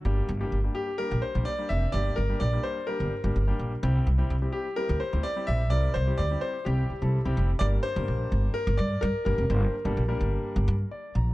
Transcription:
X:1
M:4/4
L:1/16
Q:1/4=127
K:Gdor
V:1 name="Grand piano"
z6 G2 B2 c2 d2 e2 | d2 B2 d2 c2 B6 z2 | z6 G2 B2 c2 d2 e2 | d2 c2 d2 c2 G6 z2 |
d2 c6 B2 d2 B2 B2- | B6 z8 z2 |]
V:2 name="Grand piano"
[G,B,DG]2 z [G,B,DG] z [G,B,DG]2 z [G,B,DG]2 z [G,B,DG] z [G,B,DG]2 z | [G,B,DG]2 z [G,B,DG] z [G,B,DG]2 z [G,B,DG]2 z [G,B,DG] z [G,B,DG]2 z | [G,CEG]2 z [G,CEG] z [G,CEG]2 z [G,CEG]2 z [G,CEG] z [G,CEG]2 z | [G,CEB]2 z [G,CEG] z [G,CEG]2 z [G,CEG]2 z [G,CEA] z [G,CEG]2 z |
[G,B,DGB]2 z [G,B,DGB]4- [G,B,DGB] z6 [G,B,DGB] z | [G,B,DGc]2 z [G,B,DGA] z [G,B,DGB]4- [G,B,DGB] z2 d2 b2 |]
V:3 name="Upright bass" clef=bass
G,,,2 G,,,2 G,,,2 z3 B,,, z B,,, z2 F,,,2 | G,,,2 G,,,2 B,,,2 z3 G,,, z G,,, G,,,2 B,,,2 | C,,2 C,,2 C,,2 z3 D,, z D,, z2 B,,,2 | C,,2 C,,2 D,,2 z2 C,,2 z C,,2 C,, F,,,2 |
G,,,2 z G,,, B,,,2 G,,,2 z G,,, G,,2 G,, z G,,, F,,, | G,,,2 z G,,, B,,,2 G,,,2 z G,,, G,,2 z2 B,,,2 |]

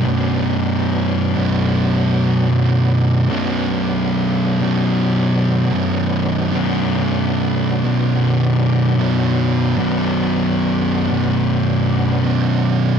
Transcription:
X:1
M:4/4
L:1/8
Q:"Swing" 1/4=74
K:Bm
V:1 name="Tonewheel organ"
[F,B,D]8- | [F,B,D]8- | [F,B,D]8- | [F,B,D]8 |]
V:2 name="Distorted electric guitar" clef=bass
[B,,,F,,B,,]8 | [B,,,F,,B,,]8 | [B,,,F,,B,,]8 | [B,,,F,,B,,]8 |]
V:3 name="Distorted electric guitar" clef=bass
[B,,,F,,B,,]3 [B,,,F,,B,,]3 [B,,,F,,B,,]2 | [B,,,F,,B,,]3 [B,,,F,,B,,]3 [B,,,F,,B,,]2 | [B,,,F,,B,,]3 [B,,,F,,B,,]3 [B,,,F,,B,,]2 | [B,,,F,,B,,]3 [B,,,F,,B,,]3 [B,,,F,,B,,]2 |]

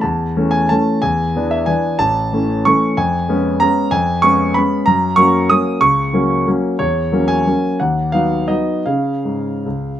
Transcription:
X:1
M:3/4
L:1/8
Q:1/4=184
K:A
V:1 name="Grand piano"
a3 g a2 | g3 e g2 | a4 c'2 | [K:F#] g4 a2 |
g2 c'2 b2 | a2 c'2 d'2 | c'3 z3 | c3 g3 |
f2 e2 d2 | e6 |]
V:2 name="Grand piano"
E,,2 [E,A,C]2 [E,A,C]2 | E,,2 [E,B,D]2 [E,B,D]2 | A,,,2 [E,A,C]2 [E,A,C]2 | [K:F#] E,,2 [G,B,C]2 [G,B,C]2 |
E,,2 [G,B,C]2 [G,B,C]2 | F,,2 [F,A,C]2 [F,A,C]2 | C,,2 [F,A,C]2 [F,A,C]2 | =E,,2 [F,A,C]2 [F,A,C]2 |
D,,2 [F,B,D]2 [F,B,D]2 | [C,CG]2 G,,2 C,,2 |]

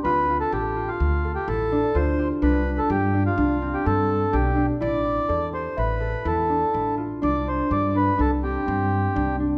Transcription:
X:1
M:5/4
L:1/16
Q:1/4=125
K:C
V:1 name="Celesta"
c'2 z2 a8- a2 z6 | z16 z4 | z4 d4 e8- e2 z2 | z16 z4 |]
V:2 name="Accordion"
B3 A G3 F4 G A4 c3 z | B3 A G3 F4 G A4 G3 z | d6 c2 B4 A6 z2 | d2 c2 d2 B2 A2 G8 z2 |]
V:3 name="Harp"
F2 F2 A2 F4 A2 E2 D2 F2 G2 | D4 G2 D2 D2 C2 C4 D2 D2 | E2 E2 A2 G4 A2 E2 D2 E2 F2 | D4 G2 D2 D2 C2 C4 D2 D2 |]
V:4 name="Upright bass" clef=bass
D,,4 A,,,4 D,,4 A,,,4 D,,4 | C,,4 G,,4 C,,4 G,,4 B,,,4 | A,,,4 E,,4 A,,,4 E,,4 A,,,4 | C,,4 G,,4 C,,4 G,,4 C,,4 |]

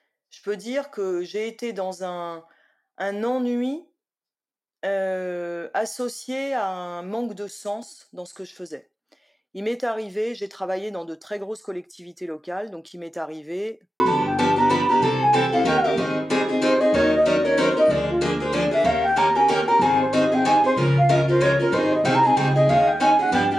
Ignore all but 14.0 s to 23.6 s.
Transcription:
X:1
M:3/4
L:1/16
Q:"Swing" 1/4=188
K:C
V:1 name="Flute"
a2 g2 a2 _b2 =b2 _b2 | a2 _a2 g2 f2 g3 z | [K:Ab] z8 c2 e2 | d2 e2 =d2 _d2 c2 e2 |
=d2 F2 A2 c2 d2 _f2 | f2 g2 b2 a2 g2 b2 | a2 c2 e2 g2 a2 c2 | z2 f2 e2 c2 d2 B2 |
c2 e2 (3g2 b2 a2 g2 e2 | f2 g2 a2 _g2 =g2 g2 |]
V:2 name="Steel-string acoustic guitar"
[D,F,B,DG]2 z2 [D,F,B,DG]2 [B,DG]2 [D,F,B,DG]2 [B,DG]2 | [C,E,G,CEA]2 z2 [C,E,G,CEA]2 [G,CEA]2 [_E,_B,_DG_B]2 [DGB]2 | [K:Ab] [E,G,CEA]2 z2 [E,G,CEA]2 [CEA]2 [E,G,CEA]2 [CEA]2 | [E,_G,DEB]2 z2 [E,G,DEB]2 [DEB]2 [E,G,DEB]2 [DEB]2 |
[=D,F,B,=DA]2 z2 [D,F,B,DA]2 [B,DA]2 [D,F,B,DA]2 [B,DA]2 | [E,B,DGB]2 z2 [E,B,DGB]2 [DGB]2 [E,B,DGB]2 [DGB]2 | [E,G,CEA]2 z2 [E,G,CEA]2 [CEA]2 [E,G,CEA]2 [CEA]2 | [D,F,A,DFB]2 z2 [D,F,A,DFB]2 [A,DFB]2 [D,F,A,DFB]2 [A,DFB]2 |
[E,G,CEA]2 z2 [E,G,CEA]2 [CEA]2 [E,G,CEA]2 [CEA]2 | [E,A,DEA]2 z2 [E,A,DEA]2 [DEA]2 [=D,F,=B,=DG]2 [B,DG]2 |]
V:3 name="Upright bass" clef=bass
G,,,12 | C,,8 _E,,4 | [K:Ab] A,,,12 | E,,12 |
=D,,12 | E,,12 | A,,,12 | D,,12 |
A,,,4 C,,4 D,,4 | E,,8 G,,4 |]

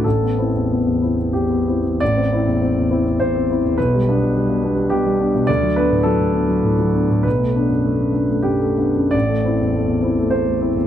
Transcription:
X:1
M:3/4
L:1/16
Q:1/4=102
K:Ador
V:1 name="Grand piano"
A8 G4 | d8 c4 | B6 z2 G4 | d2 B2 A8 |
B8 G4 | d8 c4 |]
V:2 name="Grand piano"
A,,, B, [CE] E,, B, E,, [CE] B, E,, B, [CE] E,, | A,,, C [CE] E,, C E,, [CE] C E,, C [CE] E,, | B,,, G, [B,D] B,, G, B,, [B,D] G, B,, G, [B,D] B,, | D,, F, [B,D] A,, F, A,, [B,D] F, A,, F, [B,D] A,, |
B,,, A, [B,D] F,, A, F,, [B,D] A, F,, A, [B,D] F,, | A,,, A, [CE] E,, A, E,, [CE] A, E,, A, [CE] E,, |]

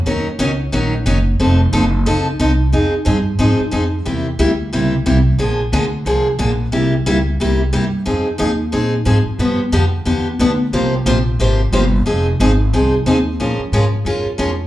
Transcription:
X:1
M:4/4
L:1/8
Q:"Swing" 1/4=180
K:Fphr
V:1 name="Steel-string acoustic guitar"
[E,G,DEB] z [E,G,DEB] z [E,G,DEB] z [E,G,DEB] z | [F,CE=A] z [F,CEA] z [F,CEA] z [F,CEA] z | [K:Fm] [F,CEA] z [F,CEA] z [F,CEA] z [F,CEA] z | [C,G,B,=EG] z [C,G,B,EG] z [C,G,B,EG] z [C,G,B,EG] z |
[=D,F,B,=DA] z [D,F,B,DA] z [D,F,B,DA] z [D,F,B,DA] z | [C,G,B,=EG] z [C,G,B,EG] z [C,G,B,EG] z [C,G,B,EG] z | [F,CEA] z [F,CEA] z [F,CEA] z [F,CEA] z | [=D,F,=B,=DG] z [D,F,B,DG] z [D,F,B,DG] z [D,F,B,DG] z |
[C,F,B,FGc] z [C,F,B,FGc] z [C,F,B,FGc] z [C,F,B,FGc] z | [F,CEA] z [F,CEA] z [F,CEA] z [F,CEA] z | [K:Bbm] [F,A,DFB] z [F,A,DFB] z [F,A,DFB] z [F,A,DFB] z |]
V:2 name="Upright bass" clef=bass
E,,2 D,,2 B,,,2 G,,,2 | F,,,2 G,,,2 D,,2 C,,2 | [K:Fm] F,,2 G,,2 A,, z F,,2 | =E,,2 =D,,2 _D,,2 C,,2 |
B,,,2 =D,,2 C,,2 B,,,2 | C,,2 D,,2 C,,2 G,,2 | F,,2 E,,2 B,,2 A,, z | G,,2 F,,2 =E,,2 =D,,2 |
C,,2 B,,,2 A,,,2 G,,,2 | F,,,2 A,,,2 C,,2 E,,2 | [K:Bbm] B,, z A,,2 G,, z F,,2 |]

